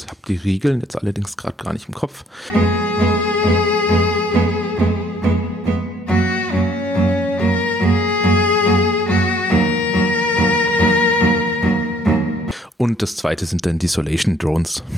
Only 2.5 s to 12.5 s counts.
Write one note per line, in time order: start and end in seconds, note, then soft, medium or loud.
2.54 2.63 F2 medium
2.54 2.62 G#3 medium
2.54 2.63 B3 medium
2.54 5.61 G#4 loud
2.97 3.05 F2 medium
2.97 3.07 G#3 medium
2.97 3.09 B3 medium
3.43 3.52 F2 medium
3.43 3.51 G#3 medium
3.43 3.55 B3 medium
3.89 3.97 F2 medium
3.89 3.97 G#3 medium
3.89 4.00 B3 medium
4.33 4.41 F2 medium
4.33 4.42 G#3 medium
4.33 4.43 B3 medium
4.77 4.85 F2 medium
4.77 4.88 G#3 medium
4.77 4.87 B3 medium
5.22 5.30 F2 medium
5.22 5.32 G#3 medium
5.22 5.32 B3 medium
5.65 5.73 F2 medium
5.65 5.74 G#3 medium
5.65 5.75 B3 medium
6.08 6.16 F#2 medium
6.08 6.17 F#3 medium
6.08 6.17 A#3 medium
6.08 6.53 F#4 loud
6.51 6.60 F#2 medium
6.51 6.61 F#3 medium
6.51 7.41 C#4 loud
6.56 6.64 A#3 medium
6.95 7.04 F#2 medium
6.95 7.03 F#3 medium
6.95 7.06 A#3 medium
7.40 7.48 F#2 medium
7.40 7.48 F#3 medium
7.40 7.50 A#3 medium
7.40 7.84 A#4 loud
7.80 7.90 F#2 medium
7.80 7.88 F#3 medium
7.80 7.91 A#3 medium
7.80 9.08 G#4 loud
8.23 8.32 F#2 medium
8.23 8.31 F#3 medium
8.23 8.33 A#3 medium
8.65 8.75 F#2 medium
8.65 8.73 F#3 medium
8.65 8.75 A#3 medium
9.08 9.18 F#2 medium
9.08 9.16 F#3 medium
9.08 9.18 A#3 medium
9.08 9.53 F#4 loud
9.50 9.60 D#2 medium
9.50 9.58 F#3 medium
9.50 9.59 A#3 medium
9.50 12.50 A#4 loud
9.93 10.03 D#2 medium
9.93 10.01 F#3 medium
9.93 10.03 A#3 medium
10.36 10.46 D#2 medium
10.36 10.44 F#3 medium
10.36 10.46 A#3 medium
10.79 10.87 D#2 medium
10.79 10.87 F#3 medium
10.79 10.88 A#3 medium
11.20 11.30 D#2 medium
11.20 11.28 F#3 medium
11.20 11.28 A#3 medium
11.62 11.70 D#2 medium
11.62 11.71 F#3 medium
11.62 11.71 A#3 medium
12.05 12.14 D#2 loud
12.05 12.13 F#3 medium
12.05 12.16 A#3 medium
12.48 12.51 F#3 medium